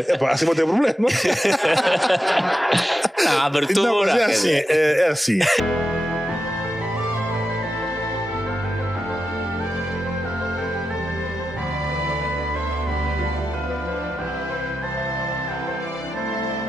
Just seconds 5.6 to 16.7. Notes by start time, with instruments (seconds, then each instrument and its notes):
Already playing: double bass section E1, timpani E2, cello section E2, grand piano E2 E4 C5 E5, trombone section E3 G#3, viola section E3 G#3, bassoon G#3, french horn section B3 E4, violin section B3 B4
5.60 grand piano G#4, oboe G#5
5.77 grand piano E4
5.93 grand piano G#4
6.11 grand piano E4
6.28 double bass section A1, grand piano A2, cello section A2, viola section E3 C4, violin section C5, oboe A5
6.47 grand piano C5
6.64 grand piano A4
6.81 grand piano G4, violin section D5, oboe B5
6.97 viola section A3, violin section A4 F5, grand piano A4, oboe D6
7.14 grand piano C5, violin section E5, oboe C6
7.30 grand piano B4, violin section D5, oboe B5
7.49 grand piano C5
7.63 grand piano E3, viola section C4 E4, violin section C5, oboe A5
7.82 grand piano C5
7.97 viola section E4, grand piano A4
8.13 grand piano G4
8.29 double bass section G1, cello section G2, viola section B3, grand piano A4, violin section A4, oboe E5
8.46 violin section A4, grand piano C5, oboe F5
8.63 violin section B4, grand piano B4, oboe G5
8.78 violin section G4, grand piano C5, oboe E5
8.94 double bass section F1, grand piano F2, cello section F2, viola section A3 D4, violin section A4, oboe F5
9.09 grand piano C5
9.27 grand piano A4
9.43 grand piano G4
9.58 viola section C4, grand piano A4, violin section B4 D5, oboe G5
9.76 grand piano C5
9.93 grand piano B4, violin section C5
10.07 grand piano C5
10.24 grand piano C3, viola section A3, violin section A4 C5, oboe F5
10.41 grand piano C5
10.57 grand piano A4, violin section B4, oboe G5
10.75 grand piano G4
10.90 double bass section E1, cello section E2, viola section G3 C4, grand piano A4, violin section C5, oboe A5
11.07 grand piano C5
11.23 grand piano B4
11.40 grand piano C5
11.56 grand piano D2, double bass section D2, cello section D2, viola section F3, violin section D5, oboe B5
11.73 grand piano D5
11.90 viola section E3, grand piano B4
12.07 grand piano A4
12.21 viola section D3 B3, grand piano B4, violin section B4
12.38 grand piano D5
12.55 violin section A4 E5, grand piano C5, oboe C6
12.71 grand piano D5
12.87 grand piano D2, viola section G3, violin section G4 D5, oboe B5
13.05 grand piano B4
13.19 grand piano F4, violin section A4
13.36 grand piano E4
13.53 viola section F3 B3, grand piano B4, violin section B4, oboe F5
13.71 grand piano D5
13.87 viola section D4, grand piano C5
14.04 grand piano D5
14.18 grand piano C2, double bass section C2, cello section C2, viola section E3 E4, violin section B4 C5, oboe G5
14.33 grand piano E5
14.49 grand piano C5
14.66 grand piano B4
14.82 viola section E3 C4, grand piano C5, violin section C5, oboe A5
14.97 grand piano E5
15.15 viola section C4, grand piano D5
15.32 grand piano E5
15.48 grand piano C2, violin section A4 B4, oboe G5
15.67 grand piano C5
15.80 grand piano E4, violin section D5
16.00 grand piano D4
16.13 viola section A3 E4, violin section C5, grand piano C5, oboe A5
16.32 grand piano E5
16.49 grand piano D5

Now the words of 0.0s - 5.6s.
Epa, assim vou ter problema. Não, a abertura. Não, mas é assim, é, é assim.